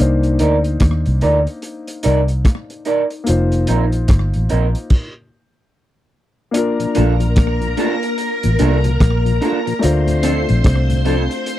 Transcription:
Already playing: grand piano A#3 D4
0.00 fingered electric bass C2, grand piano D#4 C5
0.23 closed hi-hat
0.39 fingered electric bass D2, clean electric guitar D#4 A#4 D5, closed hi-hat
0.64 closed hi-hat
0.80 fingered electric bass D#2, kick, cross-stick, closed hi-hat
1.06 fingered electric bass C2, closed hi-hat
1.21 fingered electric bass D2, clean electric guitar D#4 A#4 D5, closed hi-hat
1.47 closed hi-hat
1.62 closed hi-hat
1.88 closed hi-hat
2.03 fingered electric bass C2, clean electric guitar D#4 A#4 D5, closed hi-hat
2.28 closed hi-hat
2.45 kick, cross-stick, closed hi-hat
2.70 closed hi-hat
2.85 clean electric guitar D#4 A#4 D5, closed hi-hat
3.10 closed hi-hat
3.24 grand piano A#3 D#4 F4, closed hi-hat
3.29 fingered electric bass F1, grand piano C5
3.52 closed hi-hat
3.67 fingered electric bass A#1, clean electric guitar C4 D#4 A#4, closed hi-hat
3.92 closed hi-hat
4.08 fingered electric bass G1, kick, cross-stick, closed hi-hat
4.34 fingered electric bass A1, closed hi-hat
4.49 fingered electric bass A#1, clean electric guitar C4 D#4 A#4, closed hi-hat
4.75 closed hi-hat
4.90 kick, crash
6.51 grand piano A#3 D4 F4, string machine A#4 A#5, closed hi-hat
6.57 grand piano A#4
6.79 tonewheel organ A#2 F3, closed hi-hat
6.95 fingered electric bass A#1, tonewheel organ A3 A#3 D4, clean electric guitar D4 F4 A4, closed hi-hat
7.20 tonewheel organ A#2 F3, closed hi-hat
7.36 kick, cross-stick, closed hi-hat
7.61 tonewheel organ A#2 F3, closed hi-hat
7.77 tonewheel organ A3 A#3 D4, clean electric guitar D4 F4 A4, closed hi-hat
8.02 muted clean electric guitar stroke, closed hi-hat
8.18 closed hi-hat
8.43 fingered electric bass A1, tonewheel organ A#2 F3, closed hi-hat
8.59 fingered electric bass C2, tonewheel organ A3 A#3 D4, clean electric guitar D4 F4 A4, closed hi-hat
8.84 tonewheel organ A#2 F3, muted clean electric guitar stroke, closed hi-hat
9.00 fingered electric bass A#1, kick, cross-stick, closed hi-hat
9.25 tonewheel organ A#2 F3, closed hi-hat
9.41 tonewheel organ A3 A#3 D4, clean electric guitar D4 F4 A4, closed hi-hat
9.66 tonewheel organ A#2 F3, muted clean electric guitar stroke, closed hi-hat
9.79 grand piano A3 D4 F4, string machine C5 C6, closed hi-hat
9.84 fingered electric bass D2, grand piano C5
10.07 tonewheel organ D2 A2, closed hi-hat
10.22 tonewheel organ F3 C4 D4, clean electric guitar C4 F4 A4, closed hi-hat
10.48 fingered electric bass A#1, tonewheel organ D2 A2, closed hi-hat
10.64 fingered electric bass C2, kick, cross-stick, closed hi-hat
10.89 tonewheel organ D2 A2, closed hi-hat
11.05 tonewheel organ F3 C4 D4, clean electric guitar C4 F4 A4, closed hi-hat
11.30 muted clean electric guitar stroke, closed hi-hat
11.46 closed hi-hat

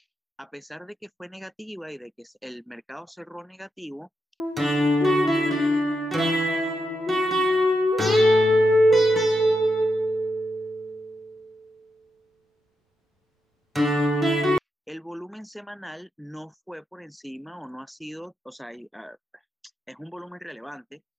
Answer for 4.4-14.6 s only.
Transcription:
Already playing: sitar E4, xiao E4
4.57 guzheng D3, xiao D4, sitar D4
5.01 xiao F#4, sitar F#4
5.23 xiao E4, sitar E4
5.46 xiao D4
5.51 sitar D4
6.11 guzheng E3, xiao E4, sitar F#4
6.18 sitar E4
7.07 xiao F#4, sitar F#4
7.29 xiao F#4, sitar F#4
7.92 xiao B4
7.98 guzheng A2, xiao A4, sitar A4
8.67 xiao A4
8.90 xiao B4, sitar B4
9.14 xiao A4, sitar A4
13.76 guzheng D3, xiao D4, sitar D4
14.21 xiao E4, sitar E4
14.43 sitar F#4, xiao F#4

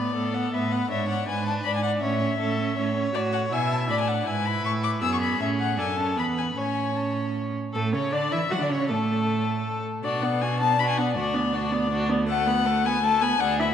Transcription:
Already playing: cello A2, viola B3, violin B4 D5
0.15 cello A2, viola B3, violin A4
0.34 viola B3, violin F#5
0.53 cello A2, viola B3, violin B4 E5
0.72 viola B3, violin F#5
0.90 cello G#2, viola D4, violin C#5 E5
1.09 viola D4, violin F#5
1.28 cello G#2, viola D4, violin B4 G#5
1.46 viola D4, violin A5
1.64 cello G#2, viola D4, violin D5 B5
1.76 violin G#5
1.83 viola D4, violin F#5
2.01 cello A2, viola C#4, violin C#5 E5
2.20 viola C#4
2.40 cello A2, viola C#4, violin A4
2.59 viola C#4
2.77 cello A2, viola C#4, violin C#5
2.96 viola C#4
3.14 cello A2, viola F#4, violin D5
3.33 violin F#5
3.52 cello B2, viola E4, violin E5 G#5
3.72 violin A5
3.89 cello A2, viola D4, violin D5 B5
4.00 violin G#5
4.08 violin F#5
4.27 cello G#2, viola E4, violin B4 G#5
4.46 violin B5
4.64 cello A2, violin C#6
4.83 violin D6
5.01 cello F#2, viola B3, violin G#4 E6
5.14 violin C#6
5.21 violin B5
5.40 cello A2, viola C#4, violin E5
5.60 violin F#5
5.78 cello F#2, viola D4, violin A4 G#5
5.97 viola C#4, violin A5
6.16 cello E2, viola B3, violin B4 B5
6.38 violin G#5
6.56 cello A2, viola C#4, violin C#5 G#5
6.96 viola C#4, violin A5
7.73 cello A2, viola A3, violin A4
7.93 cello C#3, viola C#4, violin C#5
8.12 cello D3, viola D4, violin D5
8.32 cello E3, viola E4, violin E5
8.50 cello F#3, viola F#4, violin F#5
8.60 cello D3, viola D4, violin D5
8.69 cello C#3, viola C#4, violin C#5
8.89 cello A2, viola A3, violin A4
10.04 cello B2, viola D4, violin F#4 D5
10.22 viola B3, violin D4 F#5
10.42 viola D4, violin F#4 G#5
10.60 viola B3, violin D4 A5
10.79 viola D4, violin F#4 B5
10.89 violin G#5
10.97 viola B3, violin D4 F#5
11.15 cello D2, viola D4, violin F#4 D5
11.34 viola B3, violin D4
11.53 viola D4, violin F#4
11.72 viola B3, violin D4
11.91 viola D4, violin F#4
12.09 viola B3, violin D4
12.28 viola A3, violin A4 F#5
12.46 viola B3, violin B4
12.65 viola A3, violin A4
12.84 viola B3, violin B4 G#5
13.02 viola A3, violin A4 A5
13.21 viola B3, violin B4 G#5
13.40 cello D2, viola D4, violin G#4 F#5
13.59 viola E4, violin B4 E5

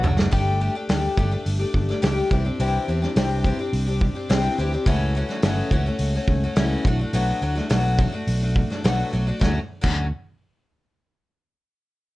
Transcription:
0.03 fingered electric bass F#1, twelve-string acoustic guitar F#3 A3 D4 F#4, floor tom
0.17 twelve-string acoustic guitar A3 D4 F#4, snare
0.31 fingered electric bass G1, twelve-string acoustic guitar G3 A3 D4 G4, kick, open hi-hat
0.60 twelve-string acoustic guitar G3 A3 D4 G4
0.75 twelve-string acoustic guitar A3 D4 G4
0.89 fingered electric bass D2, twelve-string acoustic guitar G3 A3 D4 G4, snare, open hi-hat
1.17 fingered electric bass G1, twelve-string acoustic guitar G3 A3 D4 G4, kick
1.31 twelve-string acoustic guitar A3 D4 G4
1.46 fingered electric bass G1, open hi-hat
1.59 twelve-string acoustic guitar A3 D4 G4
1.74 fingered electric bass G1, kick
1.89 twelve-string acoustic guitar A3 D4 G4, snare
2.02 fingered electric bass C#2, twelve-string acoustic guitar G3 A3 D4 G4, snare, open hi-hat
2.31 fingered electric bass C2, twelve-string acoustic guitar E3 C4 D4 G4, kick
2.44 twelve-string acoustic guitar C4 D4 G4
2.60 fingered electric bass C2, twelve-string acoustic guitar C3 E3 C4 D4 G4, open hi-hat
2.88 fingered electric bass E2, twelve-string acoustic guitar E3 C4 D4 G4
3.02 twelve-string acoustic guitar C4 D4 G4, snare
3.16 fingered electric bass C2, twelve-string acoustic guitar C3 E3 C4 D4 G4, snare, open hi-hat
3.45 twelve-string acoustic guitar E3 C4 D4 G4, kick
3.59 twelve-string acoustic guitar C4 D4 G4
3.73 fingered electric bass C2, open hi-hat
3.87 twelve-string acoustic guitar C4 D4 G4
4.01 kick
4.15 twelve-string acoustic guitar C4 D4 G4
4.29 fingered electric bass C2, twelve-string acoustic guitar C3 E3 C4 D4 G4, snare, open hi-hat
4.58 fingered electric bass D2, twelve-string acoustic guitar E3 C4 D4 G4
4.73 twelve-string acoustic guitar C4 D4 G4
4.86 fingered electric bass C#2, twelve-string acoustic guitar C#3 E3 A3 C#4 F#4, kick, open hi-hat
5.15 twelve-string acoustic guitar E3 A3 C#4 F#4
5.29 twelve-string acoustic guitar A3 C#4 F#4, snare
5.43 fingered electric bass G1, twelve-string acoustic guitar C#3 E3 A3 C#4 F#4, snare, open hi-hat
5.71 fingered electric bass C#2, twelve-string acoustic guitar E3 A3 C#4 F#4, kick
5.86 twelve-string acoustic guitar A3 C#4 F#4
5.99 fingered electric bass C#2, open hi-hat
6.16 twelve-string acoustic guitar A3 C#4 F#4
6.28 fingered electric bass C#2, kick
6.44 twelve-string acoustic guitar A3 C#4 F#4
6.56 fingered electric bass C#2, twelve-string acoustic guitar C#3 E3 A3 C#4 F#4, snare, open hi-hat
6.85 fingered electric bass B1, twelve-string acoustic guitar F#3 A3 D4 F#4, kick
6.99 twelve-string acoustic guitar A3 D4 F#4
7.13 fingered electric bass B1, twelve-string acoustic guitar B2 F#3 A3 D4 F#4, open hi-hat
7.42 fingered electric bass D2, twelve-string acoustic guitar F#3 A3 D4 F#4
7.55 twelve-string acoustic guitar A3 D4 F#4, snare
7.69 fingered electric bass B1, twelve-string acoustic guitar B2 F#3 A3 D4 F#4, snare, open hi-hat
7.98 twelve-string acoustic guitar F#3 A3 D4 F#4, kick
8.12 twelve-string acoustic guitar A3 D4 F#4
8.27 fingered electric bass B1, open hi-hat
8.42 twelve-string acoustic guitar A3 D4 F#4
8.56 kick
8.70 twelve-string acoustic guitar A3 D4 F#4, snare
8.84 fingered electric bass B1, twelve-string acoustic guitar B2 F#3 A3 D4 F#4, snare, open hi-hat
9.12 fingered electric bass B1, twelve-string acoustic guitar F#3 A3 D4 F#4
9.27 twelve-string acoustic guitar A3 D4 F#4
9.39 fingered electric bass D2, twelve-string acoustic guitar D3 F#3 A3 C#4 F#4, kick, snare
9.81 fingered electric bass D2, twelve-string acoustic guitar D3 F#3 A3 C#4 F#4, kick, crash

